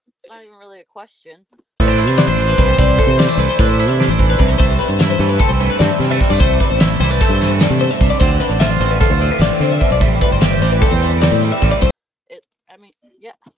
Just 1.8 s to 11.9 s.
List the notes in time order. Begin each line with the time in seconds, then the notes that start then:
Already playing: A2 E3 A3 E4
1.80 C5
1.88 D4 C5
1.98 E4, closed hi-hat
2.07 C3 E5
2.18 B3 D5, snare, closed hi-hat
2.27 A1 D4 C5
2.38 E3, closed hi-hat
2.48 B4
2.58 C2 C3 B4, kick, closed hi-hat
2.69 C5
2.78 C2 C3 D5, kick, closed hi-hat
2.98 E3 A4, kick, closed hi-hat
3.07 C3 C5
3.17 G3 D5, snare, closed hi-hat
3.28 A3
3.37 C2 E4 B4, closed hi-hat
3.49 C5
3.59 A2 D4 B4, kick, closed hi-hat
3.69 C5
3.79 E4, closed hi-hat
3.88 C3 E5
3.99 D4 D5, snare
4.08 A1 C5
4.19 E3, kick
4.30 B4
4.39 C2 C3 B4, kick
4.48 C5
4.58 C2 C3 A3 C5, kick, closed hi-hat
4.79 B4, closed hi-hat
4.88 G2 C5
4.99 E4 E5, snare, closed hi-hat
5.10 C5
5.19 G2 E3 A3 C5, closed hi-hat
5.29 B4
5.39 C4 A4, kick, closed hi-hat
5.49 C2 C5
5.60 G2 A3, closed hi-hat
5.70 B4
5.79 G2 C4 D5, snare, closed hi-hat
5.99 C3 G3 C5, snare, closed hi-hat
6.11 A3 E5
6.21 C3 G3, kick, snare, closed hi-hat
6.30 G2 A3 D5
6.40 C2 C3 A3 C5, kick, closed hi-hat
6.60 B4, kick, closed hi-hat
6.70 A1 C5
6.80 E4 E5, snare, closed hi-hat
6.90 C5
7.00 C2 E3 G3 C5, snare, closed hi-hat
7.10 A3 B4
7.21 C4 A4, kick, closed hi-hat
7.29 G2 C5
7.41 G2 A3, snare, closed hi-hat
7.52 B4
7.60 A2 D5, snare, closed hi-hat
7.70 C3
7.80 B2 C5, closed hi-hat
7.91 E5
8.01 C2 C3, kick, closed hi-hat
8.10 D5
8.20 D2 D3 C4 C5, kick, closed hi-hat
8.40 B4, closed hi-hat
8.49 A1 C5
8.60 F4 E5, snare, closed hi-hat
8.71 C5
8.80 A1 A3 C4 C5, closed hi-hat
8.91 B4
9.00 F4 A4, kick, snare, closed hi-hat
9.10 D2 C5
9.21 A2 C4, closed hi-hat
9.32 B4
9.39 A1 D3 D5, snare, closed hi-hat
9.60 C3 D3 C5, snare, closed hi-hat
9.72 E5
9.81 B2, kick, closed hi-hat
9.91 B1 D5
10.00 A1 A2 G3 C5, kick, closed hi-hat
10.21 B4, kick, closed hi-hat
10.31 G1 C5
10.41 G4 E5, snare, closed hi-hat
10.52 C5
10.61 A1 E3 G3 C5, closed hi-hat
10.72 B4
10.82 C4 A4, kick, closed hi-hat
10.91 E2 C5
11.02 E2 G3, closed hi-hat
11.12 B4
11.22 C4 D5, snare, closed hi-hat
11.31 A2
11.42 G3 C5, closed hi-hat
11.52 E5
11.62 A1 A2 G3, kick, snare, closed hi-hat
11.72 D5
11.81 C2 C3 A3 C5, kick, closed hi-hat